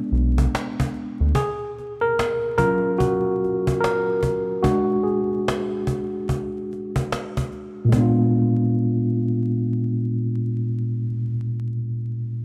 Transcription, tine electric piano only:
0.00 1.37 G#3 soft
0.00 1.36 B3 soft
0.00 1.36 D4 medium
1.35 2.04 G#4 loud
2.01 2.56 A#4 medium
2.58 3.17 F#3 soft
2.58 3.18 C#4 soft
2.58 3.18 F4 medium
2.58 3.00 A#4 medium
2.98 3.84 F#4 medium
3.80 4.66 A#4 medium
4.63 7.88 G#3 medium
4.63 7.88 D4 medium
4.63 7.89 F#4 medium
5.03 6.23 G#4 medium
7.85 10.94 A#2 medium
7.89 10.98 G#3 medium
7.89 11.02 B3 medium
7.97 11.06 D4 medium
8.01 11.10 F4 medium

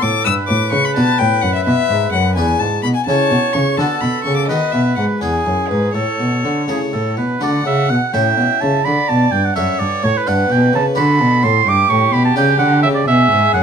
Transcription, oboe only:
0.00 0.26 A4 medium
0.25 2.79 B4 medium
3.07 3.74 C#5 medium
3.78 4.48 A4 medium
4.49 5.20 B4 medium
5.23 5.94 G#4 soft
5.95 6.62 A4 medium
6.70 6.81 G#4 soft
6.93 7.17 A4 soft
7.17 7.41 B4 medium
7.43 7.65 D5 medium
7.66 7.92 E5 medium
7.90 8.12 F#5 medium
8.13 8.63 G5 medium
8.61 8.86 A5 medium
8.85 9.10 B5 medium
9.09 9.33 A5 medium
9.32 9.46 G5 medium
9.45 9.55 F#5 medium
9.56 9.81 E5 medium
9.79 10.05 D5 medium
10.04 10.19 C#5 medium
10.17 10.30 B4 medium
10.28 10.53 F#5 medium
10.52 10.74 G5 medium
10.76 10.86 A5 medium
10.97 11.45 B5 medium
11.44 11.70 C6 medium
11.69 11.91 D6 loud
11.90 12.14 C#6 medium
12.13 12.24 B5 medium
12.25 12.37 A5 medium
12.37 12.58 G5 medium
12.59 12.82 F#5 medium
12.83 12.88 E5 medium
12.95 13.07 D5 medium
13.08 13.53 E5 loud
13.54 13.62 F#5 medium

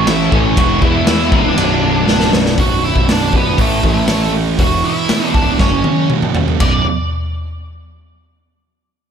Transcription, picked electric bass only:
0.00 0.27 A1 medium
0.32 0.55 A1 medium
0.57 0.80 E1 loud
0.82 1.33 E2 medium
1.32 1.55 C1 loud
1.56 2.03 B0 loud
2.07 2.30 C#1 medium
2.33 2.55 B0 medium
2.58 2.93 B0 medium
2.96 3.30 B0 medium
3.32 3.56 B0 medium
3.58 3.81 A1 medium
3.84 4.55 A1 loud
4.58 4.82 E1 loud
5.34 5.58 C#1 medium
5.59 5.83 F#1 medium
6.60 6.84 B0 medium

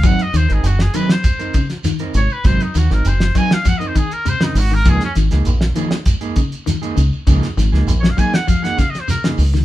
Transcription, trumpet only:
0.06 0.24 F#5 loud
0.23 0.38 D#5 loud
0.37 0.54 C5 medium
0.53 0.68 G#4 medium
0.66 0.83 F#4 medium
0.81 0.97 G#4 medium
0.95 1.13 B4 medium
1.11 1.71 C5 medium
2.16 2.34 C#5 loud
2.32 2.48 B4 loud
2.46 2.64 C5 loud
2.62 2.79 D#4 medium
2.78 2.94 F#4 medium
2.92 3.09 A#4 medium
3.08 3.39 C5 loud
3.37 3.55 G#5 loud
3.54 3.70 F5 loud
3.68 3.80 F#5 loud
3.78 3.89 D#5 medium
3.87 3.99 C5 medium
3.97 4.14 G#4 medium
4.13 4.30 A#4 loud
4.28 4.45 C5 loud
4.44 4.60 D#4 medium
4.58 4.75 F#4 loud
4.74 4.90 A#4 loud
4.89 5.03 G#4 loud
5.05 5.13 C#4 medium
8.00 8.11 C#5 medium
8.10 8.20 F5 medium
8.18 8.36 G#5 loud
8.35 8.50 F#5 medium
8.48 8.65 F5 medium
8.64 8.81 F#5 loud
8.79 8.92 F5 medium
8.90 9.01 D#5 medium
9.00 9.09 C5 medium
9.10 9.28 A#4 medium

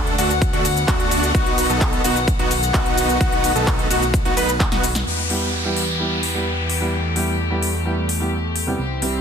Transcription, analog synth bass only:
0.00 0.16 D2 loud
0.18 0.51 D2 medium
0.53 0.86 D2 loud
0.88 1.32 D2 loud
1.35 1.67 B1 loud
1.70 2.02 B1 loud
2.04 2.37 B1 loud
2.39 2.72 B1 loud
2.74 3.18 B1 loud
3.21 3.53 B1 medium
3.55 3.88 B1 loud
3.90 4.23 B1 medium
4.25 4.35 B1 loud
4.37 4.69 B1 loud
4.72 5.04 B1 loud
5.07 8.76 E2 medium
8.79 9.21 C2 medium

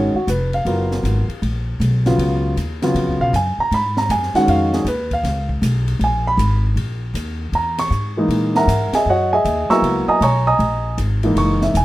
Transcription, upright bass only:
0.00 0.13 G#1 medium
0.14 muted upright bass stroke soft
0.27 0.65 F1 medium
0.65 1.03 F#1 medium
1.03 1.27 G#1 medium
1.28 muted upright bass stroke soft
1.42 1.79 A#1 medium
1.80 2.17 B1 medium
2.18 2.56 C#2 medium
2.57 2.94 D#2 medium
2.94 3.09 F2 medium
3.08 3.19 C#2 medium
3.20 3.32 B1 medium
3.33 3.56 F#2 medium
3.58 muted upright bass stroke soft
3.71 4.08 G#2 medium
4.09 4.33 F#2 medium
4.34 muted upright bass stroke soft
4.47 4.84 F2 medium
4.85 5.22 D#2 medium
5.23 5.61 C#2 medium
5.62 5.99 B1 medium
5.99 6.37 A#1 medium
6.37 6.75 G#1 medium
6.76 7.13 A#1 medium
7.14 7.52 D#2 medium
7.52 7.90 E2 medium
7.90 8.28 G#2 medium
8.28 8.66 A#2 medium
8.67 8.91 G#2 medium
8.92 muted upright bass stroke soft
9.06 9.43 F#2 medium
9.44 9.68 D#2 medium
9.69 muted upright bass stroke soft
9.82 10.06 C#2 medium
10.07 muted upright bass stroke soft
10.21 10.58 B1 medium
10.59 10.96 A#1 medium
10.98 11.35 G#1 medium
11.35 11.73 F#1 medium
11.74 11.85 E1 medium

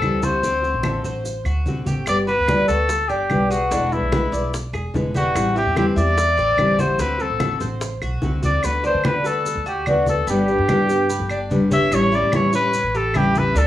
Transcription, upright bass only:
0.02 0.41 C#2 medium
0.43 0.72 D2 medium
0.74 1.03 A1 medium
1.04 1.43 A1 medium
1.45 1.65 D2 medium
1.66 1.84 B1 medium
1.86 2.05 A1 medium
2.07 2.36 G1 medium
2.38 2.67 D2 medium
2.68 3.07 D2 medium
3.10 3.29 G1 medium
3.30 3.69 B1 medium
3.71 4.00 E1 loud
4.02 4.31 B1 medium
4.32 4.71 B1 medium
4.73 4.93 E1 medium
4.94 5.33 E1 medium
5.35 5.65 A1 loud
5.66 5.95 E2 medium
5.96 6.35 E2 medium
6.37 6.57 A1 medium
6.57 6.97 A1 medium
6.98 7.28 D2 medium
7.30 7.59 A1 medium
7.61 8.00 A1 loud
8.02 8.20 B1 medium
8.22 8.41 C2 medium
8.43 8.61 D2 medium
8.64 8.93 D2 medium
8.94 9.53 D3 medium
9.56 10.24 D2 medium
10.27 10.57 G1 medium
10.58 11.17 G2 medium
11.20 11.88 G1 medium
11.91 12.21 A1 loud
12.22 12.81 A2 medium
12.83 13.52 A1 medium
13.55 13.66 D2 loud

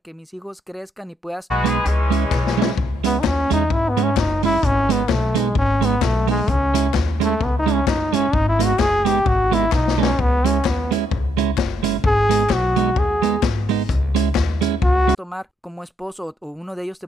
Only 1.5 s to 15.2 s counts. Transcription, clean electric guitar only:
1.64 1.76 G#3 medium
1.64 1.77 B3 loud
1.64 1.77 D#4 medium
1.85 muted clean electric guitar stroke soft
2.10 2.23 G#3 medium
2.10 2.23 C#4 medium
2.10 2.23 E4 medium
2.57 2.69 G#3 medium
2.57 2.70 C#4 medium
2.57 2.70 E4 medium
3.04 3.16 G#3 medium
3.04 3.16 C#4 medium
3.04 3.16 E4 medium
3.24 muted clean electric guitar stroke soft
3.50 3.62 G#3 medium
3.50 3.63 C#4 medium
3.50 3.63 E4 medium
3.71 muted clean electric guitar stroke soft
3.97 4.09 G#3 medium
3.97 4.09 C#4 medium
3.97 4.09 E4 medium
4.43 4.55 G#3 medium
4.43 4.55 C#4 medium
4.43 4.56 E4 medium
4.89 5.01 G#3 medium
4.89 5.01 B3 loud
4.89 5.02 D#4 medium
5.09 muted clean electric guitar stroke soft
5.35 5.47 G#3 medium
5.35 5.47 B3 loud
5.35 5.48 D#4 loud
5.55 muted clean electric guitar stroke soft
5.81 5.93 G#3 medium
5.81 5.94 B3 medium
5.81 5.94 D#4 medium
6.27 6.40 G#3 medium
6.27 6.40 B3 medium
6.27 6.40 D#4 medium
6.74 6.86 G#3 medium
6.74 6.87 C#4 medium
6.74 6.87 E4 medium
6.94 muted clean electric guitar stroke soft
7.20 7.32 G#3 medium
7.20 7.33 C#4 medium
7.20 7.33 E4 loud
7.40 muted clean electric guitar stroke soft
7.66 7.79 G#3 medium
7.66 7.79 C#4 medium
7.66 7.79 E4 loud
8.13 8.25 G#3 medium
8.13 8.26 C#4 medium
8.13 8.26 E4 medium
8.59 8.71 G#3 medium
8.59 8.72 B3 medium
8.59 8.72 D#4 medium
8.79 muted clean electric guitar stroke soft
9.05 9.18 G#3 medium
9.05 9.18 B3 medium
9.05 9.18 D#4 medium
9.25 muted clean electric guitar stroke soft
9.51 9.64 G#3 medium
9.51 9.64 B3 medium
9.51 9.65 D#4 loud
9.98 10.10 G#3 medium
9.98 10.11 B3 medium
9.98 10.11 D#4 medium
10.45 10.57 G#3 medium
10.45 10.57 C#4 medium
10.45 10.57 E4 medium
10.65 muted clean electric guitar stroke soft
10.91 11.03 G#3 medium
10.91 11.03 C#4 medium
10.91 11.04 E4 loud
11.11 muted clean electric guitar stroke soft
11.37 11.49 G#3 medium
11.37 11.50 C#4 medium
11.37 11.50 E4 medium
11.83 11.95 G#3 medium
11.83 11.96 C#4 medium
11.83 11.96 E4 medium
12.29 12.42 G#3 medium
12.29 12.42 B3 medium
12.29 12.43 D#4 medium
12.50 muted clean electric guitar stroke soft
12.76 12.89 G#3 loud
12.76 12.89 B3 medium
12.76 12.89 D#4 loud
12.97 muted clean electric guitar stroke soft
13.22 13.35 G#3 medium
13.22 13.35 B3 medium
13.22 13.36 D#4 medium
13.69 13.81 G#3 medium
13.69 13.82 B3 medium
13.69 13.82 D#4 medium
14.15 14.27 G#3 medium
14.15 14.28 C#4 medium
14.15 14.28 E4 medium
14.35 muted clean electric guitar stroke soft
14.61 14.74 G#3 medium
14.61 14.74 C#4 loud
14.61 14.75 E4 loud
14.82 muted clean electric guitar stroke soft
15.08 15.15 G#3 medium
15.08 15.15 C#4 medium
15.08 15.15 E4 medium

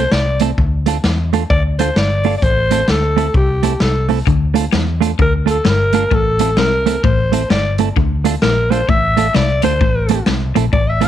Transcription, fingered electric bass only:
0.12 0.51 C2 loud
0.58 0.97 D2 loud
1.04 1.43 E2 loud
1.51 1.90 D2 loud
1.96 2.36 G1 medium
2.43 2.82 A1 loud
2.89 3.28 D2 loud
3.35 3.74 C2 loud
3.82 4.21 C2 loud
4.27 4.66 D2 loud
4.73 5.13 E2 loud
5.19 5.59 D2 loud
5.66 6.05 G1 medium
6.12 6.58 A1 loud
6.58 6.97 C2 medium
7.04 7.43 A1 medium
7.51 7.90 G1 loud
7.97 8.36 D2 loud
8.43 8.82 A#1 medium
8.89 9.28 A1 loud
9.36 9.59 C2 loud
9.65 9.79 D2 loud
9.81 10.20 A1 loud
10.28 10.52 C2 medium
10.57 10.71 A#1 loud
10.73 11.07 A1 loud

